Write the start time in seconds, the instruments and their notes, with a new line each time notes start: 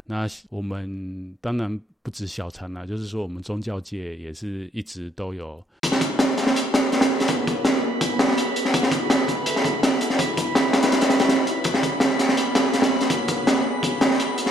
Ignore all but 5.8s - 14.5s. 5.83 string machine A#3 B3 C#4 F#4 G#4, synth texture B5, kick, closed hi-hat
5.92 snare
6.01 kick, closed hi-hat
6.19 snare, closed hi-hat
6.38 snare, closed hi-hat
6.47 snare
6.56 closed hi-hat
6.74 snare, closed hi-hat
6.92 snare, closed hi-hat
7.01 snare, closed hi-hat
7.20 snare, closed hi-hat
7.28 kick, closed hi-hat
7.47 kick, closed hi-hat
7.65 snare, closed hi-hat
8.01 kick, closed hi-hat
8.19 snare, closed hi-hat
8.28 snare
8.38 closed hi-hat
8.56 closed hi-hat
8.65 snare
8.74 string machine E4 A4, kick, closed hi-hat
8.83 snare
8.92 kick, closed hi-hat
9.10 snare, closed hi-hat
9.28 kick, closed hi-hat
9.46 closed hi-hat
9.56 snare
9.64 kick, closed hi-hat
9.83 snare, closed hi-hat
10.01 closed hi-hat
10.10 snare
10.19 string machine C#4 D#4 B4, kick, closed hi-hat
10.37 kick, closed hi-hat
10.55 snare, closed hi-hat
10.73 snare, closed hi-hat
10.83 snare, closed hi-hat
10.92 snare, closed hi-hat
11.01 snare, closed hi-hat
11.10 snare, closed hi-hat
11.20 snare, closed hi-hat
11.29 snare, closed hi-hat
11.47 closed hi-hat
11.64 string machine A#3 B3 F#4 G#4, kick, closed hi-hat
11.74 snare
11.83 kick, closed hi-hat
12.00 snare, closed hi-hat
12.19 snare, closed hi-hat
12.29 snare
12.37 closed hi-hat
12.55 snare, closed hi-hat
12.73 snare, closed hi-hat
12.82 snare, closed hi-hat
13.01 snare, closed hi-hat
13.10 kick, closed hi-hat
13.28 kick, closed hi-hat
13.47 snare, closed hi-hat
13.83 kick, closed hi-hat
14.01 snare, closed hi-hat
14.11 snare
14.20 closed hi-hat
14.38 closed hi-hat
14.46 snare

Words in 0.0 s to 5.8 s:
那我们当然不止小禅啦，就是说我们宗教界也是一直都有